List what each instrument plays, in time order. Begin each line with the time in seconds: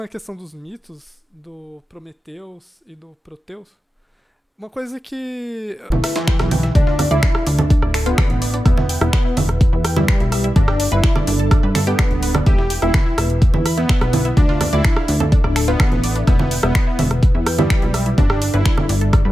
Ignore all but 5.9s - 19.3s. Already playing: analog synth pad E4 B4 E5
5.92 analog synth bass B1, synth arpeggio sound E4 E5, low conga
6.04 synth arpeggio sound E5 E6, cross-stick, snare, closed hi-hat, open hi-hat
6.16 supersaw synth E3, synth bell E4, synth arpeggio sound E4 E5, snare, closed hi-hat
6.27 synth arpeggio sound G5 G6, finger snap, kick, snare, closed hi-hat
6.39 analog synth bass B1, synth arpeggio sound E4 E5, cross-stick, snare, closed hi-hat
6.51 synth arpeggio sound G5 G6, closed hi-hat, open hi-hat, low conga
6.63 synth arpeggio sound E5 E6, snare, closed hi-hat
6.75 analog synth bass D2, synth arpeggio sound D4 D5, supersaw synth D4, analog synth pad D4 A4, synth bell D5, kick, closed hi-hat
6.87 synth arpeggio sound F4 F5, snare
6.99 synth arpeggio sound D4 D5, cross-stick, closed hi-hat, open hi-hat, low conga
7.11 analog synth bass D2, supersaw synth E4, synth arpeggio sound D5 D6, synth bell E5, closed hi-hat
7.23 synth arpeggio sound D4 D5, finger snap, kick, snare, closed hi-hat
7.35 synth arpeggio sound F5 F6, cross-stick
7.47 analog synth bass D2, synth arpeggio sound D4 D5, closed hi-hat, open hi-hat
7.59 synth arpeggio sound A4 A5, closed hi-hat, low conga
7.70 synth arpeggio sound D4 D5, kick, closed hi-hat
7.82 analog synth bass D1, synth arpeggio sound D5 D6, cross-stick
7.94 synth arpeggio sound A4 A5, finger snap, closed hi-hat, open hi-hat
8.06 supersaw synth B3, synth arpeggio sound F4 F5, synth bell B4, closed hi-hat
8.18 synth arpeggio sound D4 D5, finger snap, kick, cross-stick, snare, closed hi-hat, low conga
8.30 analog synth bass A1, closed hi-hat
8.42 synth arpeggio sound D5 D6, closed hi-hat, open hi-hat
8.54 synth arpeggio sound D4 D5, closed hi-hat
8.66 analog synth bass E1, supersaw synth B3, analog synth pad E4 B4, synth bell B4, synth arpeggio sound E5 E6, kick, cross-stick, closed hi-hat
8.78 synth arpeggio sound E4 E5, snare, low conga
8.89 synth arpeggio sound G5 G6, closed hi-hat, open hi-hat
9.01 analog synth bass E1, supersaw synth B3, synth arpeggio sound E4 E5, synth bell B4, cross-stick
9.13 synth arpeggio sound B4 B5, finger snap, kick, snare, closed hi-hat
9.25 synth arpeggio sound E4 E5
9.37 analog synth bass E1, synth arpeggio sound E5 E6, snare, closed hi-hat, open hi-hat, low conga
9.49 cross-stick, closed hi-hat
9.61 kick, closed hi-hat
9.73 analog synth bass E2, synth arpeggio sound E4 E5
9.85 synth arpeggio sound G5 G6, cross-stick, closed hi-hat, open hi-hat
9.96 supersaw synth G3, synth arpeggio sound E4 E5, synth bell G4, snare, closed hi-hat, low conga
10.08 synth arpeggio sound B4 B5, finger snap, kick, snare, closed hi-hat
10.20 analog synth bass B1, synth arpeggio sound E4 E5, closed hi-hat
10.32 synth arpeggio sound E5 E6, cross-stick, closed hi-hat, open hi-hat
10.44 synth arpeggio sound E4 E5, closed hi-hat
10.56 analog synth bass G1, analog synth pad G3 D4 A4, supersaw synth D4, synth arpeggio sound D4 D5, synth bell D5, kick, closed hi-hat, low conga
10.68 synth arpeggio sound G4 G5, cross-stick, snare
10.80 synth arpeggio sound D4 D5, closed hi-hat, open hi-hat
10.92 analog synth bass G1, supersaw synth E4, synth arpeggio sound B4 B5, synth bell E5, closed hi-hat
11.04 synth arpeggio sound D4 D5, finger snap, kick, snare, closed hi-hat
11.16 synth arpeggio sound D5 D6, cross-stick, low conga
11.27 analog synth bass G1, synth arpeggio sound D4 D5, closed hi-hat, open hi-hat
11.39 synth arpeggio sound A4 A5, closed hi-hat
11.51 synth arpeggio sound D4 D5, kick, cross-stick, closed hi-hat
11.63 analog synth bass G2, synth arpeggio sound B4 B5
11.75 synth arpeggio sound A4 A5, finger snap, closed hi-hat, open hi-hat, low conga
11.87 supersaw synth B3, synth arpeggio sound G4 G5, synth bell B4, closed hi-hat
11.99 synth arpeggio sound D4 D5, finger snap, kick, cross-stick, snare, closed hi-hat
12.11 analog synth bass D1, closed hi-hat
12.23 synth arpeggio sound B4 B5, closed hi-hat, open hi-hat
12.35 synth arpeggio sound D4 D5, cross-stick, closed hi-hat, low conga
12.46 analog synth bass E1, analog synth pad E4 B4 E5, supersaw synth G4, synth arpeggio sound E5 E6, synth bell G5, kick, closed hi-hat
12.58 synth arpeggio sound E4 E5, snare
12.70 synth arpeggio sound G5 G6, closed hi-hat, open hi-hat
12.82 analog synth bass E1, supersaw synth E4, synth arpeggio sound E4 E5, synth bell E5, cross-stick, closed hi-hat
12.94 synth arpeggio sound B4 B5, finger snap, kick, snare, closed hi-hat, low conga
13.06 synth arpeggio sound E4 E5
13.18 analog synth bass E1, synth arpeggio sound E5 E6, cross-stick, snare, closed hi-hat, open hi-hat
13.30 closed hi-hat
13.42 kick, closed hi-hat
13.54 analog synth bass E2, synth arpeggio sound E4 E5, low conga
13.66 synth arpeggio sound B5, cross-stick, closed hi-hat, open hi-hat
13.78 supersaw synth B3, synth arpeggio sound E4 E5, synth bell B4, snare, closed hi-hat
13.89 synth arpeggio sound E5 E6, finger snap, kick, snare, closed hi-hat
14.01 analog synth bass B1, synth arpeggio sound B4 B5, cross-stick, closed hi-hat
14.13 synth arpeggio sound E4 E5, closed hi-hat, open hi-hat, low conga
14.25 synth arpeggio sound E4 E5, closed hi-hat
14.37 analog synth bass D2, synth arpeggio sound D4 D5, analog synth pad D4 A4, supersaw synth D4, synth bell D5, kick, closed hi-hat
14.49 synth arpeggio sound F4 F5, snare
14.61 synth arpeggio sound D4 D5, cross-stick, closed hi-hat, open hi-hat, low conga
14.73 analog synth bass D2, supersaw synth E4, synth arpeggio sound D5 D6, synth bell E5, closed hi-hat
14.85 synth arpeggio sound D4 D5, finger snap, kick, snare, closed hi-hat
14.96 synth arpeggio sound F5 F6, cross-stick
15.08 analog synth bass D2, synth arpeggio sound D4 D5, closed hi-hat, open hi-hat
15.20 synth arpeggio sound A4 A5, closed hi-hat, low conga
15.32 synth arpeggio sound D4 D5, kick, closed hi-hat
15.44 analog synth bass D1, synth arpeggio sound D5 D6, cross-stick
15.56 synth arpeggio sound A4 A5, finger snap, closed hi-hat, open hi-hat
15.68 supersaw synth B3, synth arpeggio sound F4 F5, synth bell B4, closed hi-hat
15.80 synth arpeggio sound D4 D5, finger snap, kick, cross-stick, snare, closed hi-hat, low conga
15.92 analog synth bass A1, closed hi-hat
16.04 synth arpeggio sound D5 D6, closed hi-hat, open hi-hat
16.16 synth arpeggio sound D4 D5, closed hi-hat
16.27 analog synth bass E1, supersaw synth B3, analog synth pad E4 B4, synth bell B4, synth arpeggio sound E5 E6, kick, cross-stick, closed hi-hat
16.39 synth arpeggio sound E4 E5, snare, low conga
16.51 synth arpeggio sound G5 G6, closed hi-hat, open hi-hat
16.63 analog synth bass E1, supersaw synth B3, synth arpeggio sound E4 E5, synth bell B4, cross-stick
16.75 synth arpeggio sound B4 B5, finger snap, kick, snare, closed hi-hat
16.87 synth arpeggio sound E4 E5
16.99 analog synth bass E1, synth arpeggio sound E5 E6, snare, closed hi-hat, open hi-hat, low conga
17.11 cross-stick, closed hi-hat
17.23 kick, closed hi-hat
17.35 analog synth bass E2, synth arpeggio sound E4 E5
17.46 synth arpeggio sound G5 G6, cross-stick, closed hi-hat, open hi-hat
17.58 supersaw synth G3, synth arpeggio sound E4 E5, synth bell G4, snare, low conga
17.70 synth arpeggio sound B4 B5, finger snap, kick, snare, closed hi-hat
17.82 analog synth bass B1, synth arpeggio sound E4 E5, closed hi-hat
17.94 synth arpeggio sound E5 E6, cross-stick, closed hi-hat, open hi-hat
18.06 synth arpeggio sound E4 E5, closed hi-hat
18.18 analog synth bass G1, analog synth pad G3 D4 A4, synth arpeggio sound D4 D5, supersaw synth D4, synth bell D5, kick, closed hi-hat, low conga
18.30 synth arpeggio sound G4 G5, cross-stick, snare
18.42 synth arpeggio sound D4 D5, closed hi-hat, open hi-hat
18.54 analog synth bass G1, supersaw synth E4, synth arpeggio sound B4 B5, synth bell E5, closed hi-hat
18.65 synth arpeggio sound D4 D5, finger snap, kick, snare, closed hi-hat
18.78 synth arpeggio sound D5 D6, cross-stick, low conga
18.89 analog synth bass G1, synth arpeggio sound D4 D5, closed hi-hat, open hi-hat
19.01 synth arpeggio sound A4 A5, closed hi-hat
19.13 synth arpeggio sound D4 D5, kick, cross-stick, closed hi-hat
19.25 analog synth bass G2, synth arpeggio sound B4 B5